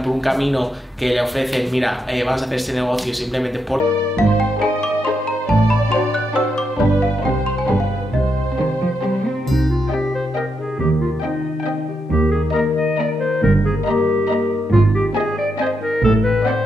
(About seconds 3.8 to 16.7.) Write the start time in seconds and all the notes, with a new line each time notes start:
Already playing: G2 A#3 D#4 G4 A#4 D5 D#5 G5
3.97 D#4
4.18 G#1 G#2 C5 F5
4.40 C4 G5
4.62 D#4 G#4 C5 D#5 G#5
4.83 C5 D6
5.05 D#4 G#4 C5 C6
5.27 D#4 A#5
5.49 A1 A2 D5 A5
5.70 C4 B5
5.92 D4 F#4 C5 C6
6.14 C5 F#6
6.36 D4 F#4 C5 E6
6.57 D4 D6
6.80 G1 G2 D4 G4 B4 D5
7.02 D4 G4 F5
7.23 C2 C3 D#4 G4 C5 G5
7.46 D#4 G4 C6
7.58 G#5
7.68 G1 G2 D4 G#4 B4 G5
7.80 F5
7.91 D4 G#4
8.13 C2 C3 C5 D#5
8.36 C4
8.58 D#3 C4 G4 C5
8.81 F3 C5
9.03 G3 C4 G4 C5
9.25 C4 D#4
9.47 C2 C3 D#4, triangle
9.69 C4 F4
9.91 C4 G4 D#5 G5
10.14 C5
10.35 C4 G4 A#4 D#5 G5
10.58 D#4 G#4
10.79 D#2 D#3 G4
11.01 D#4 F4
11.23 C4 D#4 C5 D#5 G5
11.44 D#5
11.66 C4 C5 D#5 G5
11.88 G4
12.09 D#2 D#3 G4
12.31 D#4 G#4
12.54 A#3 A#4 D#5 A#5
12.75 D#5
12.99 A#3 A#4 D5 D#5 A#5
13.20 D#4 C5
13.42 G1 G2 A#4
13.64 A#3 G#4
13.86 A#3 G4 A#4 D#5 A#5
14.08 D#4
14.30 A#3 A#4 D#5 A#5
14.51 D#4
14.72 G#1 G#2 F4
14.94 C4 G4
15.15 C4 G#4 D#5 G#5
15.38 C5 D5
15.59 C4 G#4 C5 D#5 G#5
15.81 D#4 A#4
16.03 A1 A2 A4
16.24 C4 B4
16.46 C4 F#4 C5 D5 F#5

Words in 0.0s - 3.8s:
por un camino que le ofrecen, mira, eh, vamos a hacer este negocio simplemente por